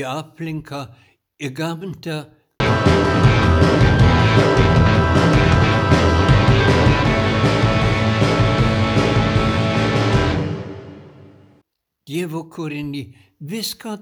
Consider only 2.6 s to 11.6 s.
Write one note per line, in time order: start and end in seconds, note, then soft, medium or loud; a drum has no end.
2.60 3.94 G4 medium
2.60 3.95 B4 medium
2.60 3.61 E5 medium
2.66 muted distorted electric guitar stroke medium
2.66 muted picked electric bass stroke soft
2.66 ride medium
2.84 2.93 E1 loud
2.84 2.94 E2 loud
2.84 snare loud
2.84 ride loud
2.94 3.12 E1 medium
2.94 3.10 E2 medium
3.05 ride medium
3.14 muted distorted electric guitar stroke medium
3.14 muted picked electric bass stroke soft
3.14 snare soft
3.23 3.41 A1 loud
3.23 3.42 A2 loud
3.23 kick loud
3.23 ride loud
3.42 3.60 E1 medium
3.42 3.58 E2 medium
3.42 ride medium
3.61 3.70 E1 medium
3.61 3.70 E2 medium
3.61 3.80 E5 medium
3.61 snare loud
3.61 ride loud
3.70 muted picked electric bass stroke soft
3.70 muted distorted electric guitar stroke medium
3.80 3.89 E1 loud
3.80 3.89 E2 loud
3.80 kick loud
3.80 ride medium
3.84 4.00 G5 medium
3.90 3.99 E1 medium
3.90 4.00 E2 medium
3.99 4.17 E1 loud
3.99 4.19 E2 loud
3.99 7.02 G4 medium
3.99 7.02 B4 medium
3.99 6.46 E5 medium
3.99 kick loud
3.99 crash loud
4.19 4.36 A1 loud
4.19 4.38 A2 loud
4.19 ride medium
4.37 muted picked electric bass stroke soft
4.37 muted distorted electric guitar stroke medium
4.37 snare loud
4.37 ride loud
4.57 4.65 E1 loud
4.57 4.66 E2 loud
4.57 kick loud
4.57 ride medium
4.66 4.75 E1 medium
4.66 4.74 E2 medium
4.66 snare soft
4.75 4.84 E1 medium
4.75 4.85 E2 medium
4.75 kick medium
4.75 ride loud
4.85 4.95 A1 loud
4.85 4.94 A2 loud
4.95 5.13 E1 medium
4.95 5.10 E2 medium
4.95 ride medium
5.15 snare loud
5.15 ride loud
5.22 muted distorted electric guitar stroke medium
5.22 muted picked electric bass stroke soft
5.33 5.42 D2 medium
5.33 5.41 D3 loud
5.33 kick loud
5.33 ride medium
5.42 5.51 E2 loud
5.42 5.51 E3 loud
5.52 5.61 E1 medium
5.52 5.62 E2 medium
5.52 kick loud
5.52 ride loud
5.61 5.70 A1 loud
5.61 5.70 A2 loud
5.61 kick medium
5.71 muted distorted electric guitar stroke medium
5.71 muted picked electric bass stroke soft
5.71 ride medium
5.89 5.98 E1 loud
5.89 5.99 E2 loud
5.89 snare loud
5.89 ride loud
5.99 6.17 E1 medium
5.99 6.15 E2 medium
6.09 ride medium
6.20 muted picked electric bass stroke soft
6.20 muted distorted electric guitar stroke medium
6.28 6.47 G1 loud
6.28 6.47 G2 loud
6.28 kick loud
6.28 ride loud
6.47 6.66 A1 loud
6.47 6.67 A2 loud
6.47 6.56 E5 medium
6.47 kick loud
6.47 ride medium
6.60 6.67 G5 medium
6.67 6.85 E1 loud
6.67 6.85 E2 loud
6.67 7.03 B5 medium
6.67 snare loud
6.67 ride loud
6.85 7.04 D2 medium
6.85 7.03 D3 loud
6.85 kick loud
6.85 ride medium
7.04 7.17 A1 medium
7.04 7.24 A2 medium
7.04 7.25 E3 medium
7.04 7.26 A3 loud
7.04 10.09 A4 medium
7.04 10.08 C#5 medium
7.04 10.08 E5 medium
7.04 kick loud
7.04 open hi-hat medium
7.24 7.36 A1 medium
7.24 7.43 A2 medium
7.24 7.45 E3 medium
7.24 7.46 A3 medium
7.42 7.55 A1 medium
7.42 7.63 A2 loud
7.42 7.64 E3 loud
7.42 snare loud
7.42 open hi-hat medium
7.46 7.65 A3 loud
7.62 7.75 A1 medium
7.62 7.82 A2 medium
7.62 7.84 E3 medium
7.62 7.84 A3 medium
7.62 kick medium
7.72 snare soft
7.81 7.94 A1 loud
7.81 8.02 A2 medium
7.81 8.03 E3 medium
7.81 8.03 A3 medium
7.81 kick medium
7.81 open hi-hat medium
8.01 8.13 A2 medium
8.01 8.19 A2 medium
8.01 8.21 E3 medium
8.01 8.22 A3 loud
8.20 8.32 A1 medium
8.20 8.39 A2 medium
8.20 8.40 E3 medium
8.20 8.41 A3 medium
8.20 snare loud
8.20 open hi-hat medium
8.39 8.52 A2 medium
8.39 8.57 A2 medium
8.39 8.57 E3 medium
8.39 8.58 A3 medium
8.39 kick medium
8.58 8.70 A1 medium
8.58 8.78 A2 medium
8.58 8.79 E3 medium
8.58 8.80 A3 loud
8.58 kick loud
8.58 open hi-hat medium
8.78 8.90 A1 medium
8.78 8.96 A2 medium
8.78 8.98 E3 medium
8.78 8.99 A3 medium
8.96 9.10 A1 medium
8.96 9.14 A2 loud
8.96 9.16 E3 loud
8.96 snare loud
8.96 open hi-hat medium
9.00 9.16 A3 loud
9.16 9.29 A1 medium
9.16 9.36 A2 medium
9.16 9.36 E3 loud
9.16 9.38 A3 loud
9.16 kick medium
9.35 9.48 A1 medium
9.35 9.54 A2 medium
9.35 9.55 E3 medium
9.35 9.56 A3 medium
9.35 kick medium
9.35 open hi-hat medium
9.55 9.72 A2 medium
9.55 9.68 A2 medium
9.55 9.72 E3 medium
9.55 9.74 A3 medium
9.73 9.88 A1 medium
9.73 9.92 A2 medium
9.73 9.93 E3 medium
9.73 9.94 A3 medium
9.73 snare medium
9.93 10.12 A2 medium
9.93 10.07 A2 medium
9.93 10.12 E3 medium
9.93 10.12 A3 medium
9.93 snare medium
10.10 10.31 E1 medium
10.10 10.29 E2 medium
10.10 10.30 G4 medium
10.10 10.29 B4 medium
10.10 10.29 E5 medium
10.10 kick medium
10.10 snare medium
10.10 ride bell medium
10.15 10.29 B2 medium
10.15 10.30 E3 medium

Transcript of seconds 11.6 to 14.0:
Dievo kūrinį, viską